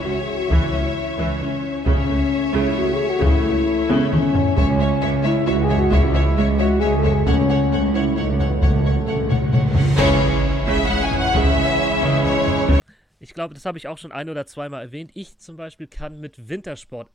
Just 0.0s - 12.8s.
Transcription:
Already playing: E3 C#4 C#5 E5, impact
0.04 C#2 C#4 F#4
0.21 G#4
0.37 F#4
0.50 C#2 E3 E4, taiko
0.72 C#2 C#4
1.18 C#2 E3
1.40 C#2 C#4
1.85 C#2 C#3 E3 A3 C#4 C#5 E5, taiko
2.08 C#2 A3
2.53 C#2 C#3 E4
2.75 C#2 A3 F#4
2.93 G#4
3.09 F#4
3.20 C#2 C#3 E4, taiko
3.43 C#2 A3
3.89 C#2 C#3, taiko high
4.11 C#2 A3 C#4, taiko mid
4.35 taiko low
4.55 C#2 E3 G#3 C#4 C#5 E5, taiko
4.77 G#3 C#5 E5
5.02 C#2 G#3 C#5 E5
5.23 G#3 E4 C#5 E5
5.46 C#2 G#3 F#4 C#5 E5
5.63 G#4
5.68 G#3 C#5 E5, taiko low
5.78 F#4
5.90 C#2 G#3 E4 C#5 E5, taiko
6.13 G#3 C#5 E5
6.37 C#2 G#3 C#5 E5
6.58 G#3 F#4 C#5 E5
6.80 C#2 G#3 G#4 C#5 E5
6.97 A4
7.03 G#3 C#5 E5, taiko low
7.12 G#4
7.25 C#2 C#3 F#3 A3 C#4 C#5 F#5, taiko
7.35 C#3
7.43 C#3
7.48 C#3 A3 C#5 F#5
7.57 C#3
7.64 C#3
7.72 C#2 A3 C#5 F#5
7.80 C#3
7.87 C#3
7.93 C#3 A3 E4 C#5 F#5
8.02 C#3
8.10 C#3
8.16 C#2 C#3 A3 D#4 C#5 F#5
8.24 C#3
8.31 C#3 C#4
8.39 C#3 A3 C#5 F#5, taiko low
8.47 C#3 B3
8.55 C#3
8.62 C#2 C#3 A3 C#5 F#5, taiko, cymbal swell
8.70 C#3
8.77 C#3
8.84 C#3 A3 C#5 F#5
8.93 C#3
9.00 C#3
9.06 C#2 C#3 A3 C#5 F#5
9.16 C#3
9.23 C#3
9.30 C#3 A3 C#5 F#5, taiko low-mid
9.38 C#3
9.45 C#3
9.53 C#2 C#3 A3 C#5 F#5, taiko low-mid
9.60 C#3
9.68 C#3
9.75 C#3 A3 C#5 F#5, taiko low
9.82 C#3
9.90 C#3
9.98 C#2 C#3 E3 G#3 C#4 E4 G#4 C#5, concert bass drum, taiko, crash, sub drop
10.21 C#2 G#3
10.66 C#2 C#3 E5
10.89 C#2 G#3 F#5
11.03 G#5
11.11 taiko low
11.18 F#5
11.34 C#2 C#3 E5, taiko
11.56 C#2 G#3
12.01 C#2 C#3
12.24 C#2 G#3 C#5
12.47 taiko low
12.68 C#2 C#3 E3 A3 C#4 E4 A4 C#5, taiko

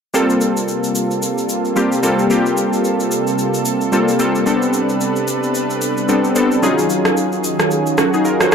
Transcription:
0.14 C3 G3 A#3 C4 F4 A4, shaker
0.30 shaker
0.41 shaker
0.57 shaker
0.68 shaker
0.84 shaker
0.95 shaker
1.11 shaker
1.22 shaker
1.38 shaker
1.49 shaker
1.65 shaker
1.76 G3 A#3 C4 F4 G4, shaker
1.92 shaker
2.03 G3 A#3 C4 F4 A4, shaker
2.19 shaker
2.30 G3 A#3 C4 F4 G4, shaker
2.46 shaker
2.57 shaker
2.73 shaker
2.84 shaker
3.00 shaker
3.11 shaker
3.27 shaker
3.38 shaker
3.54 shaker
3.65 shaker
3.81 shaker
3.92 G3 A#3 C4 F4 A4, shaker
4.08 shaker
4.19 G3 A#3 C4 F4 A4, shaker
4.35 shaker
4.46 G3 B3 C4 D4 A4 B4, shaker
4.62 shaker
4.73 shaker
4.89 shaker
5.01 shaker
5.16 shaker
5.28 shaker
5.43 shaker
5.55 shaker
5.70 shaker
5.81 shaker
5.97 shaker
6.08 G3 B3 C4 D4 A4, shaker
6.24 shaker
6.35 G3 B3 C4 D4 A4, shaker
6.51 shaker
6.62 D#3 F#3 C#4 D#4 F4 G#4, shaker
6.78 shaker
6.90 shaker
7.05 cross-stick, shaker
7.17 shaker
7.32 shaker
7.44 shaker
7.60 cross-stick, shaker
7.71 shaker
7.86 shaker
7.98 C#4 F#4, cross-stick, shaker
8.14 D#4 G#4, shaker
8.25 F4 A#4, shaker
8.40 F#4 C5, cross-stick, shaker

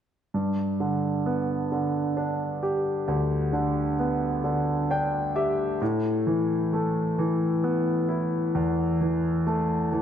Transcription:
0.34 G2
0.80 D3
1.26 B3
1.72 D3
2.17 D4
2.63 G4
3.08 D2
3.53 D3
3.99 B3
4.44 D3
4.91 D4 G5
5.36 G4 E5
5.81 A2
6.27 E3
6.73 A3
7.18 E3
7.64 B3
8.09 E4
8.55 E2
9.01 E3
9.47 A3
9.92 E3

